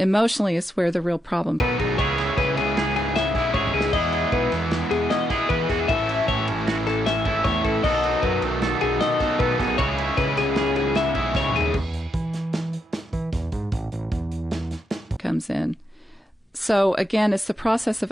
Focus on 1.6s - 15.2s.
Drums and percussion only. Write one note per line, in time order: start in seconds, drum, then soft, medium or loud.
1.60 kick loud
1.60 ride loud
1.80 kick medium
1.80 ride medium
1.99 kick loud
1.99 ride loud
2.18 snare soft
2.18 ride medium
2.38 kick loud
2.38 ride medium
2.57 ride medium
2.77 snare loud
2.77 ride loud
2.96 ride medium
3.16 snare loud
3.16 ride loud
3.35 kick medium
3.35 snare soft
3.35 ride medium
3.54 kick loud
3.67 kick medium
3.81 snare loud
3.93 kick loud
3.93 ride loud
3.93 crash medium
4.13 ride medium
4.32 kick loud
4.32 ride medium
4.52 snare soft
4.52 ride medium
4.71 snare loud
4.71 ride medium
4.91 ride medium
5.11 snare loud
5.11 ride loud
5.30 kick medium
5.30 snare soft
5.30 ride medium
5.50 kick loud
5.50 ride loud
5.70 kick medium
5.70 snare soft
5.70 ride medium
5.89 kick loud
5.89 ride loud
6.09 ride medium
6.28 kick medium
6.28 ride medium
6.48 ride medium
6.67 snare loud
6.67 ride loud
6.87 snare soft
6.87 ride medium
7.06 snare loud
7.06 ride loud
7.25 kick medium
7.25 ride medium
7.45 kick loud
7.45 snare soft
7.45 ride medium
7.65 kick medium
7.65 ride medium
7.84 kick loud
7.84 crash loud
8.04 ride medium
8.23 kick loud
8.23 ride medium
8.42 ride medium
8.62 snare loud
8.62 ride loud
8.81 ride medium
9.00 snare loud
9.00 ride loud
9.20 kick medium
9.20 snare soft
9.20 ride medium
9.40 kick loud
9.40 ride loud
9.59 kick medium
9.59 snare soft
9.59 ride medium
9.79 kick loud
9.79 ride loud
9.98 ride medium
10.17 kick loud
10.17 snare soft
10.17 ride medium
10.37 snare soft
10.37 ride medium
10.56 snare loud
10.56 ride medium
10.76 ride medium
10.95 snare loud
10.95 ride medium
11.15 kick medium
11.15 ride medium
11.35 kick loud
11.35 snare medium
11.49 mid tom medium
11.61 floor tom loud
11.74 kick loud
11.74 crash medium
11.94 closed hi-hat medium
12.14 kick medium
12.14 closed hi-hat medium
12.34 snare soft
12.34 closed hi-hat medium
12.53 snare loud
12.53 closed hi-hat medium
12.73 closed hi-hat medium
12.93 snare loud
12.93 closed hi-hat medium
13.13 kick medium
13.13 closed hi-hat medium
13.33 kick medium
13.33 snare soft
13.33 closed hi-hat medium
13.52 kick medium
13.52 closed hi-hat medium
13.72 kick loud
13.72 closed hi-hat medium
13.92 closed hi-hat soft
14.12 kick medium
14.12 closed hi-hat medium
14.31 closed hi-hat medium
14.51 snare medium
14.51 closed hi-hat medium
14.71 snare soft
14.71 closed hi-hat medium
14.90 snare loud
14.90 closed hi-hat medium
15.11 kick medium
15.11 closed hi-hat medium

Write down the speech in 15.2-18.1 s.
comes in. So again, it's the process of